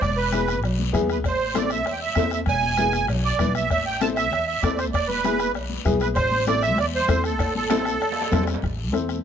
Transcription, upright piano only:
0.32 0.54 B3 medium
0.32 0.54 E4 medium
0.32 0.54 G#4 medium
0.93 1.15 B3 medium
0.93 1.15 E4 medium
0.93 1.15 G#4 loud
1.54 1.76 C4 medium
1.54 1.77 E4 medium
1.54 1.77 A4 medium
2.16 2.38 C4 medium
2.16 2.38 E4 medium
2.16 2.39 A4 medium
2.78 3.00 B3 medium
2.78 3.00 E4 medium
2.78 3.00 G#4 medium
3.38 3.61 B3 medium
3.38 3.61 E4 medium
3.38 3.61 B4 medium
4.01 4.23 C4 medium
4.01 4.23 E4 medium
4.01 4.23 A4 medium
4.63 4.85 C4 medium
4.63 4.85 E4 medium
4.63 4.85 A4 medium
5.25 5.46 B3 medium
5.25 5.46 E4 medium
5.25 5.47 G#4 medium
5.85 6.07 B3 medium
5.85 6.07 E4 medium
5.85 6.07 G#4 loud
6.47 6.69 C4 medium
6.47 6.69 E4 medium
6.47 6.69 A4 medium
7.08 7.30 C4 medium
7.08 7.30 E4 medium
7.08 7.31 A4 medium
7.70 7.92 C4 medium
7.70 7.92 E4 medium
7.70 7.92 A4 medium
8.31 8.53 C4 medium
8.31 8.54 E4 medium
8.31 8.54 A4 loud
8.92 9.15 C4 medium
8.92 9.15 E4 medium
8.92 9.15 A4 medium

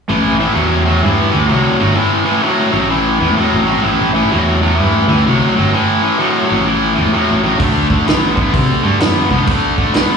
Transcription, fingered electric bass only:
0.10 0.24 A1 medium
0.24 0.46 A1 medium
0.56 1.00 E2 medium
1.03 1.17 G2 medium
1.33 1.49 D2 medium
1.50 1.64 C2 medium
1.81 1.96 G1 medium
2.73 3.18 A1 medium
3.21 3.29 E2 medium
3.30 3.38 A2 medium
3.54 3.76 A1 medium
3.85 3.99 A1 medium
4.01 4.22 A1 medium
4.33 4.77 E2 medium
4.79 4.93 G2 medium
5.08 5.24 D2 medium
5.27 5.41 C2 medium
5.58 5.73 G1 medium
6.52 6.95 A1 medium
6.98 7.05 E2 medium
7.06 7.13 A2 medium
7.31 7.52 A1 medium
7.61 7.74 D2 medium
7.75 7.97 D2 medium
8.09 8.53 A1 medium
8.54 8.68 C3 medium
8.84 8.99 G2 medium
9.00 9.15 F2 medium
9.31 9.47 C2 medium

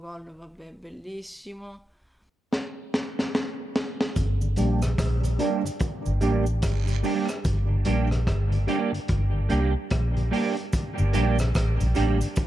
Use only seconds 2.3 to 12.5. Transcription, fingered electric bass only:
4.17 4.55 G1 loud
4.59 4.96 A#1 medium
4.99 5.36 A#1 medium
6.07 6.21 G1 medium
6.23 6.60 A1 medium
6.63 7.01 G1 loud
7.45 7.83 G1 loud
7.87 8.24 A#1 medium
8.28 8.65 G1 medium
9.10 9.47 G1 medium
9.52 9.74 C2 medium
9.92 10.29 A#1 medium
11.00 11.14 G1 medium
11.16 11.53 A#1 medium
11.56 11.79 A1 loud
11.82 11.96 A#1 medium
11.98 12.20 A1 medium

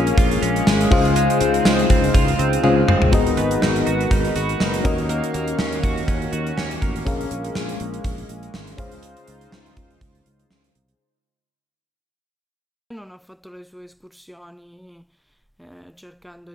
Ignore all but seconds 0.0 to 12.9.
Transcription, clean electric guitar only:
0.00 0.66 G#3 medium
0.00 0.42 C#4 medium
0.18 2.14 F4 medium
0.42 1.40 C#4 medium
0.67 0.91 G#3 medium
0.92 1.16 G#3 medium
1.16 1.65 G#3 medium
1.41 1.89 C4 medium
1.65 2.63 G#3 medium
1.90 2.38 C4 medium
2.14 3.18 F4 medium
2.39 2.87 C4 medium
2.64 3.18 G#3 medium
2.88 3.18 C4 medium
3.12 5.62 D#3 medium
3.37 4.85 B3 medium
3.62 4.11 D#4 medium
3.87 4.35 F#4 medium
4.11 4.60 D#4 medium
4.36 5.83 F#4 medium
4.60 5.58 D#4 medium
4.85 5.09 A#3 medium
5.09 5.34 A#3 medium
5.34 6.80 A#3 medium
5.59 6.08 C#4 medium
5.83 6.31 F#4 medium
6.08 6.57 C#4 medium
6.32 7.12 F#4 medium
6.57 7.62 C#4 medium
6.82 7.12 A#3 medium

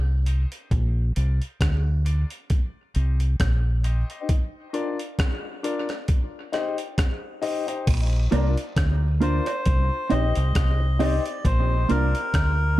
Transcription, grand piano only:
0.26 0.49 D#4 medium
0.26 0.49 G4 medium
0.26 0.49 C5 medium
0.26 0.50 D#5 loud
0.51 0.69 D#4 medium
0.51 0.69 G4 medium
0.51 0.69 C5 medium
0.51 0.69 D#5 medium
1.15 1.38 D4 medium
1.15 1.39 F4 medium
1.15 1.39 A#4 medium
1.15 1.39 D5 medium
2.05 2.28 D4 medium
2.05 2.28 F4 medium
2.05 2.28 A#4 medium
2.05 2.29 D5 loud
2.94 3.17 D#4 medium
2.94 3.18 G4 medium
2.94 3.18 C5 medium
2.94 3.18 D#5 medium
3.84 4.07 D#4 medium
3.84 4.07 G4 medium
3.84 4.07 C5 medium
3.84 4.07 D#5 loud
4.09 4.27 D#4 medium
4.09 4.27 G4 medium
4.09 4.27 C5 medium
4.09 4.27 D#5 medium
4.73 4.96 D4 medium
4.73 4.97 F4 medium
4.73 4.97 A#4 medium
4.73 4.97 D5 medium
5.63 5.86 D4 medium
5.63 5.86 F4 medium
5.63 5.87 A#4 medium
5.63 5.87 D5 medium
6.52 6.75 D#4 medium
6.52 6.76 G4 medium
6.52 6.76 C5 medium
6.52 6.76 D#5 medium
7.42 7.65 D#4 medium
7.42 7.65 G4 medium
7.42 7.65 C5 medium
7.42 7.65 D#5 loud
7.67 7.85 D#4 medium
7.67 7.85 G4 medium
7.67 7.85 C5 medium
7.67 7.85 D#5 medium
8.31 8.54 D4 medium
8.31 8.54 F4 medium
8.31 8.54 A#4 medium
8.31 8.55 D5 medium
9.21 9.44 D4 medium
9.21 9.44 F4 medium
9.21 9.44 A#4 medium
9.21 9.44 D5 medium
10.10 10.33 D#4 loud
10.10 10.33 G4 medium
10.10 10.34 C5 medium
10.10 10.34 D#5 medium
10.99 11.22 D#4 loud
10.99 11.23 G4 medium
10.99 11.23 C5 medium
10.99 11.23 D#5 loud
11.26 11.33 C5 soft
11.26 11.33 D#5 soft
11.89 12.12 D4 medium
11.89 12.12 F4 medium
11.89 12.12 A#4 medium
11.89 12.13 D5 loud

